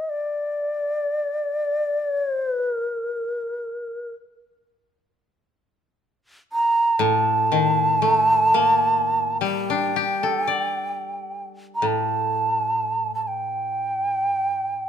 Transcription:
Already playing: D#5
0.10 D5
2.04 C#5
2.29 C5
2.54 B4
2.79 A#4
6.52 A#5
6.99 A2 A5
7.52 D#3
8.02 A3
8.54 A#3
9.41 G3 G5
9.70 D4
9.96 G4
10.23 A4
10.47 D5
11.75 A#5
11.82 A2
11.87 A5
13.15 A5
13.23 A5
13.27 G5

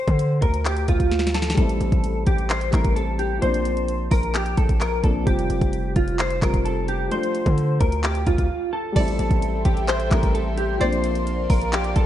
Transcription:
Already playing: C5
0.08 D3, kick, closed hi-hat
0.19 closed hi-hat
0.42 D2 A#4, kick, closed hi-hat, open hi-hat
0.54 closed hi-hat
0.65 G4, clap, closed hi-hat
0.77 closed hi-hat
0.88 D2 F4, kick, closed hi-hat
1.00 kick, closed hi-hat
1.12 snare, closed hi-hat
1.19 snare, closed hi-hat
1.27 snare, closed hi-hat
1.34 A4, snare, closed hi-hat
1.42 snare
1.50 snare
1.54 A1 G3 A3 A4, kick, closed hi-hat
1.59 C4 E4
1.69 closed hi-hat
1.81 A1, closed hi-hat
1.92 A1, kick, closed hi-hat
2.04 closed hi-hat
2.27 A1 G4, kick, closed hi-hat
2.38 closed hi-hat
2.50 C5, clap, closed hi-hat
2.61 closed hi-hat
2.71 A1 G3 A3 C4 E4 A#4, kick, clap, closed hi-hat
2.85 kick, closed hi-hat
2.96 A4, closed hi-hat
3.19 G4, closed hi-hat
3.38 A#1 F3 A#3 C5, closed hi-hat
3.43 C4 D4
3.54 closed hi-hat
3.65 closed hi-hat
3.77 closed hi-hat
3.88 closed hi-hat
4.11 A#1 A#4, kick, open hi-hat
4.23 closed hi-hat
4.35 G4, clap, closed hi-hat
4.46 closed hi-hat
4.57 A#1 A4, kick, closed hi-hat
4.69 kick, closed hi-hat
4.81 A#4, clap, closed hi-hat
5.02 A#1 F3 A#3 C4 D4 A4, kick, closed hi-hat
5.23 F1 F3 G3 G4, kick, closed hi-hat
5.28 C4 F4
5.39 closed hi-hat
5.50 F1, closed hi-hat
5.61 F1, kick, closed hi-hat
5.73 closed hi-hat
5.96 F1 F4, kick, closed hi-hat
6.08 closed hi-hat
6.19 C5, clap, closed hi-hat
6.30 closed hi-hat
6.40 F1 F3 G3 C4 F4 A#4, kick, clap, closed hi-hat
6.54 kick, closed hi-hat
6.65 A4, closed hi-hat
6.88 G4, closed hi-hat
7.08 F3 A3 C5, closed hi-hat
7.13 D4 F4
7.23 closed hi-hat
7.35 closed hi-hat
7.46 D3, kick, closed hi-hat
7.58 closed hi-hat
7.81 D2 A#4, kick, closed hi-hat, open hi-hat
7.92 closed hi-hat
8.04 G4, clap, closed hi-hat
8.15 closed hi-hat
8.27 D2 F4, kick, closed hi-hat
8.38 kick, closed hi-hat
8.73 A4
8.92 A1 G3 A3 A4 E5 G5 C6, kick, closed hi-hat, crash
8.96 C4 E4 D5
9.08 closed hi-hat
9.19 A1, closed hi-hat
9.31 A1, kick, closed hi-hat
9.42 closed hi-hat
9.65 A1 G4, kick, closed hi-hat
9.77 closed hi-hat
9.88 C5, clap, closed hi-hat
10.00 closed hi-hat
10.10 A1 G3 A3 C4 E4 A#4, kick, clap, closed hi-hat
10.23 kick, closed hi-hat
10.35 A4, closed hi-hat
10.58 G4, closed hi-hat
10.77 A#1 F3 A#3 A#4 C5 D5 F5, closed hi-hat
10.82 C4 D4
10.93 closed hi-hat
11.04 closed hi-hat
11.15 closed hi-hat
11.27 closed hi-hat
11.50 A#1 A#4, kick, open hi-hat
11.62 closed hi-hat
11.73 G4, clap, closed hi-hat
11.84 closed hi-hat
11.96 A#1 A4, kick, closed hi-hat

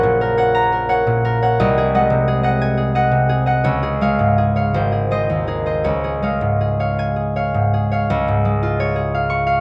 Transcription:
Already playing: A#1 C#4 A#4 C#5 F#5 A#5
0.03 A#2
0.21 A#4
0.37 C#5 F#5
0.55 A#5
0.72 A#4
0.89 C#5 F#5
1.07 A#2
1.25 A#4
1.42 C#5 F#5
1.60 C2 D#5
1.78 G#4
1.95 G#3 D#5 F#5
2.10 C3
2.28 G#4
2.43 D#5 F#5
2.62 G#5
2.77 G#4
2.95 D#5 F#5
3.11 C3
3.29 G#4
3.46 D#5 F#5
3.64 C#2 C#5
3.83 G#4
4.01 G#3 C#5 F5
4.19 G#2
4.38 G#4
4.56 C#5 F5
4.74 G#1 C5
4.92 G#4
5.11 G#3 C5 D#5
5.30 D#2
5.47 D#4 G#4
5.66 C5 D#5
5.84 C#2 C#5
6.04 G#4
6.23 G#3 C#5 F5
6.41 G#2
6.61 G#4
6.80 C#5 F5
6.99 G#5
7.16 G#4
7.36 C#5 F5
7.54 G#2
7.74 G#4
7.91 C#5 F5
8.10 C#2
8.28 G#2
8.45 G#3
8.63 F4
8.80 C#5
8.96 G#4
9.14 F5
9.30 C#6
9.47 F5

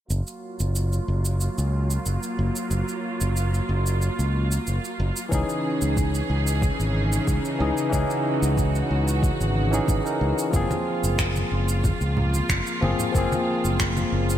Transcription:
0.10 F#1 F#3 A#3 F4, cabasa
0.27 cabasa
0.60 F#1, cabasa
0.76 cabasa
0.93 cabasa
1.08 F#1
1.25 cabasa
1.41 cabasa
1.58 C#2, cabasa
1.91 cabasa
2.06 F#1, cabasa
2.23 cabasa
2.39 F#1
2.56 cabasa
2.71 F#1, cabasa
2.88 cabasa
3.21 F#1, cabasa
3.37 cabasa
3.54 cabasa
3.69 F#1
3.86 cabasa
4.02 cabasa
4.19 C#2, cabasa
4.52 cabasa
4.67 F#1, cabasa
4.85 cabasa
5.00 F#1
5.16 cabasa
5.29 C#2 C#3 E3 C#4 D#4 G#4, kick, cabasa
5.34 G#4
5.49 cabasa
5.82 C#2, cabasa
5.97 kick, cabasa
6.15 cabasa
6.30 C#2
6.47 cabasa
6.62 kick, cabasa
6.79 G#1, cabasa
7.13 cabasa
7.27 C#2, kick, cabasa
7.45 cabasa
7.58 C#2 E3 C#4 D#4 G#4
7.78 cabasa
7.89 C#2 E3 C#4 D#4 F#4, kick, cabasa
7.95 G#4
8.10 cabasa
8.42 C#2, cabasa
8.58 kick, cabasa
8.75 cabasa
8.91 C#2
9.08 cabasa
9.23 kick, cabasa
9.41 G#1, cabasa
9.71 E3 C#4 D#4 G#4, cabasa
9.88 G#1, kick, cabasa
10.04 E3 C#4 D#4 A#4, cabasa
10.21 C#2
10.39 cabasa
10.51 F#1 F3 A#3 C4 F4, kick, cabasa
10.56 G#4
10.71 high conga, cabasa
11.04 F#1, cabasa
11.19 finger snap, kick, cabasa
11.36 high conga, cabasa
11.52 F#1
11.69 cabasa
11.84 kick, high conga, cabasa
12.01 C#2, cabasa
12.17 low conga
12.34 high conga, cabasa
12.49 F#1, finger snap, kick, cabasa
12.67 cabasa
12.81 F#1 F3 A#3 C4 G#4, high conga
12.99 low conga, cabasa
13.12 F#1 F3 A#3 C4, kick, cabasa
13.18 G#4
13.32 high conga, cabasa
13.65 F#1, cabasa
13.80 finger snap, kick, cabasa
13.97 high conga, cabasa
14.12 F#1
14.30 cabasa

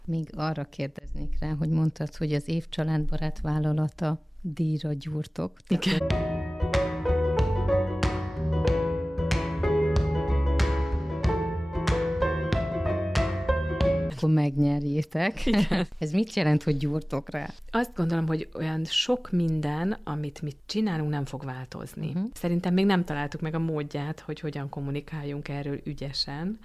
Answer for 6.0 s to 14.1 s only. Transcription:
6.00 C#4 E4
6.10 E2 D#4 F#4 A4 B4 D#5, kick
6.60 E2 D#4 F#4 B4
6.73 D#4 F#4 A4 B4 C#5, kick, clap
7.05 D#2 D#4 F#4 A4 B4
7.24 D#4 F#4 B4
7.37 F#1 A4, kick
7.55 D#4 F#4 B4
7.68 D#4 F#4 A4 B4 C#5
7.73 F#2
7.87 D#4 F#4 B4
8.03 D#4 F#4 A4 B4, kick, clap
8.36 D#2
8.52 D#4 F#4 B4
8.65 E2 G#4 B4, kick
8.69 C#4 E4 B4
9.18 E2 E4 B4
9.22 C#4
9.32 C#4 E4 G#4 B4, kick, clap
9.63 D#2 C#4 E4 G#4
9.67 B4
9.82 C#4 E4 B4
9.96 kick
10.15 C#4 E4 B4
10.28 C#2 C#4 E4 G#4 B4
10.46 C#4 E4 B4
10.60 C#4 E4 G#4 B4, kick, clap
10.92 D#2
11.10 C#4 E4 B4
11.23 E2 E4 F#4 A4 C5, kick
11.29 A4
11.73 E2 E4 F#4 C5
11.88 E4 F#4 A4 B4, kick, clap
12.20 D#2 E4 F#4 A4 C5
12.24 C5
12.40 E4 F#4 C5
12.53 E2 E5, kick
12.71 E4 F#4 C5
12.85 F#2 E4 F#4 A4 D#5
12.89 C5
13.16 E4 F#4 A4 C5 E5, kick, clap
13.48 D#2 C5
13.67 E4 F#4 C5
13.80 E2 G#4 C#5, kick
13.84 C#4 E4 C#5

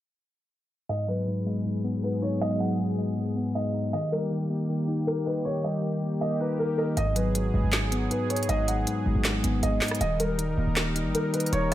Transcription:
0.89 G#2 F#3 B3 G#4 D#5
1.08 F#3 B4
1.28 G#2
1.46 G#3
1.65 G#2
1.84 B3
2.03 G#2 B4
2.22 D#4 C#5
2.41 G#2 D#5
2.60 F#3 F#5
2.79 G#2
2.98 G#3
3.18 G#2
3.37 B3
3.55 G#2 D#5
3.74 D#4
3.93 D#3 A#3 G4 D#5
4.12 G3 A#4
4.31 D#3
4.50 A#3
4.69 D#3
4.88 D#4
5.07 D#3 A#4
5.26 B4 D#5
5.45 D#3 C#5
5.64 G3 D#5
5.83 D#3
6.03 A#3
6.21 D#3 D#5
6.40 D#4 B4
6.59 D#3 A#4
6.78 A#4 D#5
6.97 G#1 G#2 F#3 B3 G#4 D#5, closed hi-hat
7.16 F#3 B4, closed hi-hat
7.35 G#2, closed hi-hat
7.54 G#1 G#3
7.64 G#1
7.72 G#2, snare, clap, closed hi-hat
7.92 B3, closed hi-hat
8.11 G#2 B4, closed hi-hat
8.30 D#4 C#5, closed hi-hat
8.36 closed hi-hat
8.43 closed hi-hat
8.49 G#1 G#2 D#5, closed hi-hat
8.68 F#3 F#5, closed hi-hat
8.87 G#2, closed hi-hat
9.06 G#1 G#3
9.15 G#1
9.24 G#2, snare, clap, closed hi-hat
9.44 G#1 B3, closed hi-hat
9.63 G#1 G#2 D#5, closed hi-hat
9.81 D#4, snare, clap, closed hi-hat, open hi-hat
9.88 cross-stick, closed hi-hat
9.95 closed hi-hat
10.01 D#1 D#3 G3 D#4 A#4 D#5, closed hi-hat
10.20 G3 A#4, closed hi-hat
10.39 D#3, closed hi-hat
10.58 D#1 A#3
10.67 D#1
10.76 D#3, snare, clap, closed hi-hat
10.96 D#4, closed hi-hat
11.05 G1
11.15 D#3 A#4, closed hi-hat
11.34 B4 D#5, closed hi-hat
11.40 closed hi-hat
11.46 closed hi-hat
11.53 D#1 D#3 C#5, closed hi-hat

